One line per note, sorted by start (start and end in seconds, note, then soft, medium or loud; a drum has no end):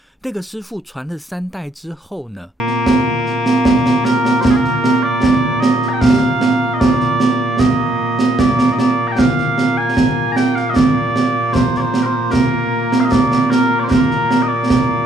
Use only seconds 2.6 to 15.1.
2.60 15.06 A#2 medium
2.60 15.06 A#3 medium
2.67 snare soft
2.86 concert bass drum soft
2.86 snare medium
3.26 snare soft
3.46 snare medium
3.65 concert bass drum medium
3.65 snare loud
3.86 snare medium
4.05 4.41 A#4 medium
4.05 snare medium
4.25 snare medium
4.41 4.51 A#4 medium
4.41 4.44 C5 medium
4.45 concert bass drum medium
4.45 snare loud
4.51 4.57 G#4 medium
4.57 5.03 A#4 medium
4.64 snare soft
4.84 snare medium
5.03 5.60 D5 medium
5.23 concert bass drum medium
5.23 snare loud
5.60 5.89 D#5 medium
5.60 snare medium
5.82 snare soft
5.89 5.93 A#5 medium
5.93 6.01 G5 medium
6.01 6.74 F5 loud
6.01 concert bass drum medium
6.01 snare loud
6.41 snare medium
6.74 6.80 D#5 medium
6.80 7.60 D5 loud
6.80 concert bass drum medium
6.80 snare loud
7.00 snare soft
7.20 snare medium
7.59 8.39 D#5 medium
7.59 concert bass drum medium
7.59 snare loud
8.19 snare medium
8.39 8.73 D5 loud
8.39 concert bass drum medium
8.39 snare medium
8.59 snare medium
8.73 8.79 D#5 medium
8.79 9.08 D5 loud
8.79 snare medium
9.08 9.12 A#5 medium
9.12 9.19 G5 medium
9.19 9.77 F5 loud
9.19 concert bass drum medium
9.19 snare medium
9.38 snare soft
9.58 snare medium
9.77 10.32 G#5 loud
9.97 concert bass drum medium
9.97 snare medium
10.32 10.36 A#5 loud
10.36 10.55 G5 loud
10.36 snare medium
10.55 10.70 F5 loud
10.55 snare soft
10.70 10.76 D#5 medium
10.76 11.53 D5 loud
10.76 concert bass drum medium
10.76 snare medium
11.16 snare medium
11.53 11.77 C5 medium
11.53 concert bass drum medium
11.53 snare medium
11.75 11.80 D5 medium
11.75 snare soft
11.80 12.02 C5 loud
11.94 snare medium
12.02 12.05 A#4 medium
12.02 12.31 C5 loud
12.31 13.00 A#4 medium
12.31 concert bass drum medium
12.31 snare medium
12.92 snare medium
13.00 13.05 F5 medium
13.05 13.12 D#5 medium
13.12 13.50 D5 medium
13.12 concert bass drum medium
13.12 snare medium
13.32 snare medium
13.50 13.79 A#4 medium
13.50 snare medium
13.79 13.84 D5 medium
13.84 13.90 C5 medium
13.90 14.42 A#4 medium
13.90 concert bass drum medium
13.90 snare medium
14.11 snare soft
14.31 snare medium
14.42 14.48 D#5 medium
14.48 15.06 D5 loud
14.70 concert bass drum medium
14.70 snare medium